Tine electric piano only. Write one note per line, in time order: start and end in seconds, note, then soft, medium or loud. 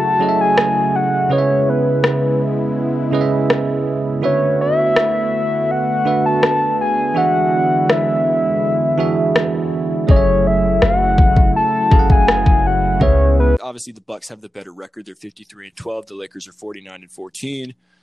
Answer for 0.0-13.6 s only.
0.00 0.20 F#3 medium
0.00 0.20 C#4 medium
0.00 0.21 G#4 medium
0.00 0.21 A4 medium
0.00 0.29 E5 medium
0.20 1.14 F#3 medium
0.20 1.14 C#4 medium
0.20 1.15 G#4 medium
0.20 1.15 A4 medium
0.20 0.28 D#5 medium
0.29 1.19 E5 medium
1.29 2.55 C#3 medium
1.29 2.55 C#4 medium
1.29 2.56 G#4 medium
1.29 2.56 B4 medium
1.29 1.38 D#5 medium
1.38 2.60 E5 medium
3.12 4.07 C#3 medium
3.12 4.07 C#4 medium
3.12 4.07 G#4 medium
3.12 4.08 B4 medium
3.12 3.21 D#5 medium
3.21 4.11 E5 medium
4.22 5.47 D3 medium
4.22 5.48 D4 medium
4.22 5.48 F#4 medium
4.22 5.48 B4 medium
4.22 5.49 E5 medium
6.05 6.99 D3 medium
6.05 7.00 D4 medium
6.05 7.00 F#4 medium
6.05 7.00 B4 medium
6.05 7.01 E5 medium
7.14 8.40 E3 medium
7.14 8.40 D4 medium
7.14 8.41 F#4 medium
7.14 8.41 G#4 medium
7.14 8.41 E5 medium
8.97 9.92 E3 medium
8.97 9.92 D4 medium
8.97 9.93 F#4 medium
8.97 9.93 G#4 medium
8.97 9.93 E5 medium
10.07 11.33 F#3 medium
10.07 11.33 C#4 medium
10.07 11.34 G#4 medium
10.07 11.34 A4 medium
10.07 10.16 D#5 medium
10.16 11.38 E5 medium
11.90 12.85 F#3 medium
11.90 12.85 C#4 medium
11.90 12.85 G#4 medium
11.90 12.86 A4 medium
11.90 11.99 F5 medium
11.99 12.89 F#5 medium
13.00 13.57 C#3 medium
13.00 13.57 C#4 medium
13.00 13.57 G#4 medium
13.00 13.57 B4 medium
13.00 13.57 E5 medium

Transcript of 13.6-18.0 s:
Obviously, the Bucks have the better record. They're 53 and 12. The Lakers are 49 and 14.